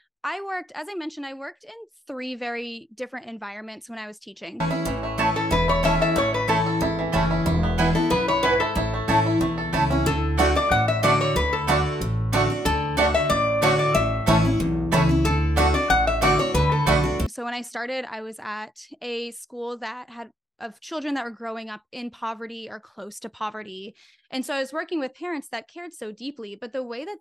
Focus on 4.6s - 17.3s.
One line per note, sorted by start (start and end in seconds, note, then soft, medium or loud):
4.60 4.83 E2 medium
4.60 4.86 E3 medium
4.60 5.03 A3 medium
4.60 4.70 C#4 medium
4.60 5.83 C#4 medium
4.60 4.70 E4 medium
4.60 5.36 A4 medium
4.70 4.86 C#4 soft
4.70 4.85 E4 medium
4.70 5.19 E4 medium
4.85 5.32 A1 medium
4.85 5.48 A2 medium
4.85 6.26 E3 medium
5.03 5.48 A3 medium
5.18 5.49 E3 medium
5.18 5.28 A3 loud
5.18 5.49 A3 medium
5.18 5.50 C#4 medium
5.18 5.28 E4 loud
5.18 5.51 E4 medium
5.18 5.50 E4 medium
5.18 5.28 C#5 loud
5.18 5.28 A5 loud
5.36 5.52 A4 medium
5.36 5.81 A4 medium
5.51 5.97 E1 medium
5.51 6.13 E2 medium
5.51 6.81 E4 medium
5.51 5.67 B4 loud
5.68 6.13 A3 medium
5.68 5.84 C#5 medium
5.83 6.14 E3 medium
5.83 5.93 A3 medium
5.83 6.14 A3 medium
5.83 6.30 C#4 medium
5.83 6.15 C#4 medium
5.83 5.93 E4 medium
5.83 6.15 E4 medium
5.83 5.93 C#5 loud
5.83 6.00 E5 loud
5.83 5.93 A5 loud
6.01 6.46 A4 medium
6.01 6.17 E5 loud
6.16 6.62 A1 medium
6.16 6.78 A2 medium
6.16 6.48 A3 medium
6.16 6.34 C#5 loud
6.34 6.49 B4 medium
6.48 6.79 E3 medium
6.48 6.58 A3 medium
6.48 6.79 A3 medium
6.48 6.95 A3 medium
6.48 6.80 C#4 medium
6.48 6.58 E4 medium
6.48 6.80 E4 medium
6.48 7.31 A4 medium
6.48 6.58 C#5 medium
6.48 6.58 A5 loud
6.66 7.11 A4 medium
6.81 7.09 G#1 medium
6.81 7.43 E2 medium
6.81 7.30 E4 medium
6.99 8.39 E3 medium
7.12 7.41 F#1 medium
7.12 7.44 E3 medium
7.12 7.22 A3 medium
7.12 7.44 A3 medium
7.12 7.45 C#4 medium
7.12 7.46 C#4 medium
7.12 7.23 E4 medium
7.12 7.45 E4 medium
7.12 7.23 C#5 medium
7.12 7.23 A5 loud
7.31 7.46 E4 medium
7.46 7.92 E1 medium
7.46 8.08 E2 loud
7.46 7.79 E4 medium
7.63 8.08 B3 medium
7.78 7.95 E3 medium
7.78 7.95 G#3 medium
7.78 7.88 B3 loud
7.78 7.95 B3 medium
7.78 7.88 E4 loud
7.78 7.95 E4 medium
7.78 7.94 E4 medium
7.78 7.88 B4 loud
7.78 7.88 G#5 loud
7.95 8.11 B3 medium
7.95 8.10 E4 medium
7.95 8.27 E4 medium
7.95 8.09 A4 medium
8.10 8.57 B1 medium
8.10 8.42 F#2 medium
8.10 8.57 B3 medium
8.10 8.28 B4 loud
8.28 8.43 E4 medium
8.28 8.44 C#5 loud
8.43 8.74 G#2 medium
8.43 8.53 B3 medium
8.43 8.53 E4 medium
8.43 8.60 E4 medium
8.43 8.59 B4 loud
8.43 8.53 B4 medium
8.43 8.53 G#5 loud
8.60 8.76 E4 medium
8.60 9.86 A4 medium
8.75 8.99 A1 medium
8.75 9.38 A2 medium
8.75 9.22 E4 medium
8.94 9.38 A3 medium
9.08 9.36 A1 medium
9.08 9.39 E3 medium
9.08 9.18 A3 medium
9.08 9.39 A3 medium
9.08 9.40 C#4 medium
9.08 9.18 E4 medium
9.08 9.40 E4 medium
9.08 9.55 A4 medium
9.08 9.18 C#5 loud
9.08 9.18 A5 medium
9.26 9.71 E4 soft
9.40 9.68 B1 medium
9.40 10.03 E2 medium
9.40 9.87 A3 medium
9.58 10.03 A4 medium
9.73 10.01 C#2 medium
9.73 9.90 E3 medium
9.73 9.82 A3 medium
9.73 9.90 A3 medium
9.73 9.90 C#4 medium
9.73 9.83 E4 medium
9.73 10.06 E4 medium
9.73 9.89 E4 medium
9.73 9.83 C#5 medium
9.73 9.83 A5 loud
9.90 10.06 C#4 medium
9.90 10.06 C#4 soft
9.90 10.05 E4 medium
10.06 10.52 D2 medium
10.06 10.37 D3 loud
10.06 10.57 A4 medium
10.37 10.55 D3 medium
10.37 10.47 A3 medium
10.37 10.46 A3 medium
10.37 10.55 A3 medium
10.37 10.46 D4 medium
10.37 10.55 D4 loud
10.37 10.47 F#4 loud
10.37 10.46 F#4 medium
10.37 10.54 F#4 loud
10.37 10.48 D5 loud
10.37 10.48 F#5 loud
10.55 10.71 D4 medium
10.55 10.70 F#4 medium
10.55 10.72 D5 loud
10.71 11.17 A1 medium
10.71 11.33 A2 medium
10.71 10.88 F#5 loud
10.88 11.03 E5 medium
11.03 11.34 D3 medium
11.03 11.12 A3 loud
11.03 11.34 A3 medium
11.03 11.11 A3 medium
11.03 11.34 D4 medium
11.03 11.11 D4 medium
11.03 11.13 F#4 loud
11.03 11.35 F#4 loud
11.03 11.11 F#4 medium
11.03 11.19 D5 loud
11.03 11.13 D5 medium
11.03 11.13 F#5 medium
11.21 11.35 C#5 medium
11.36 11.82 D2 medium
11.36 11.67 D3 loud
11.36 11.53 B4 medium
11.53 12.14 A4 medium
11.67 11.99 D3 medium
11.67 11.77 A3 loud
11.67 11.76 A3 medium
11.67 11.99 A3 medium
11.67 11.99 D4 medium
11.67 11.76 D4 medium
11.67 11.77 F#4 medium
11.67 11.76 F#4 medium
11.67 12.00 F#4 loud
11.67 11.77 D5 loud
11.67 11.78 F#5 loud
12.01 12.47 A1 medium
12.01 12.63 A2 medium
12.33 12.49 D3 medium
12.33 12.42 A3 medium
12.33 12.49 A3 loud
12.33 12.41 A3 medium
12.33 12.50 D4 loud
12.33 12.41 D4 medium
12.33 12.42 F#4 medium
12.33 12.49 F#4 medium
12.33 12.41 F#4 medium
12.33 12.43 D5 loud
12.33 12.43 F#5 medium
12.50 12.65 D4 soft
12.50 12.65 F#4 medium
12.65 13.12 D2 medium
12.65 12.96 D3 loud
12.65 12.95 A4 medium
12.97 13.28 D3 medium
12.97 13.07 A3 medium
12.97 13.29 A3 medium
12.97 13.06 A3 medium
12.97 13.29 D4 medium
12.97 13.06 D4 medium
12.97 13.07 F#4 loud
12.97 13.29 F#4 medium
12.97 13.06 F#4 medium
12.97 13.07 D5 loud
12.97 13.07 F#5 loud
13.14 13.29 E5 loud
13.30 13.76 A1 medium
13.30 13.92 A2 loud
13.30 13.60 D5 loud
13.62 13.93 D3 medium
13.62 13.72 A3 medium
13.62 13.94 A3 loud
13.62 13.71 A3 medium
13.62 13.94 D4 loud
13.62 13.71 D4 medium
13.62 13.72 F#4 loud
13.62 13.94 F#4 loud
13.62 13.71 F#4 medium
13.62 13.79 C#5 loud
13.62 13.72 D5 medium
13.62 13.72 F#5 loud
13.79 13.95 D5 medium
13.95 14.18 A1 medium
13.95 14.56 A2 medium
13.95 14.41 E5 medium
14.26 14.55 A1 medium
14.26 14.44 E3 medium
14.26 14.36 A3 loud
14.26 14.44 A3 loud
14.26 14.35 A3 medium
14.26 14.35 C#4 medium
14.26 14.44 C#4 loud
14.26 14.37 E4 medium
14.26 14.43 E4 loud
14.26 14.36 E4 medium
14.26 14.37 C#5 loud
14.26 14.37 A5 loud
14.45 14.60 C#4 soft
14.45 14.59 E4 medium
14.60 14.87 B1 medium
14.60 15.22 E2 medium
14.92 15.20 C#2 medium
14.92 15.09 E3 medium
14.92 15.01 A3 medium
14.92 15.00 A3 medium
14.92 15.09 A3 loud
14.92 15.00 C#4 medium
14.92 15.09 C#4 loud
14.92 15.02 E4 loud
14.92 15.00 E4 medium
14.92 15.08 E4 loud
14.92 15.02 C#5 loud
14.92 15.02 A5 medium
15.09 15.25 C#4 soft
15.09 15.24 E4 medium
15.24 15.71 D2 medium
15.24 15.56 D3 medium
15.24 15.71 A4 medium
15.56 15.73 D3 loud
15.56 15.66 A3 loud
15.56 15.65 A3 medium
15.56 15.74 A3 loud
15.56 15.65 D4 medium
15.56 15.74 D4 medium
15.56 15.66 F#4 loud
15.56 15.65 F#4 medium
15.56 15.73 F#4 loud
15.56 15.67 D5 medium
15.56 15.67 F#5 loud
15.74 15.90 D4 medium
15.74 15.89 F#4 medium
15.74 15.90 D5 loud
15.90 16.36 A1 medium
15.90 16.52 A2 medium
15.90 16.06 F#5 loud
16.07 16.22 E5 medium
16.21 16.38 D3 loud
16.21 16.31 A3 loud
16.21 16.39 A3 medium
16.21 16.30 A3 medium
16.21 16.39 D4 medium
16.21 16.30 D4 medium
16.21 16.31 F#4 medium
16.21 16.30 F#4 medium
16.21 16.38 F#4 loud
16.21 16.31 D5 loud
16.21 16.38 D5 loud
16.21 16.32 F#5 medium
16.39 16.55 D4 medium
16.39 16.54 F#4 medium
16.39 16.53 C#5 medium
16.54 16.77 D2 medium
16.54 16.85 D3 loud
16.54 16.71 B4 medium
16.72 17.26 A4 medium
16.86 17.14 B1 medium
16.86 17.03 D3 medium
16.86 16.96 A3 loud
16.86 17.03 A3 loud
16.86 16.95 A3 medium
16.86 17.04 D4 medium
16.86 16.95 D4 medium
16.86 16.96 F#4 loud
16.86 16.95 F#4 medium
16.86 17.02 F#4 loud
16.86 16.96 D5 loud
16.86 16.96 F#5 loud
17.04 17.19 D4 soft
17.04 17.18 F#4 medium
17.19 17.26 C#2 medium
17.19 17.26 A2 medium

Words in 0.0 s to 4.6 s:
I worked, as I mentioned, I worked in three very different environments when I was teaching.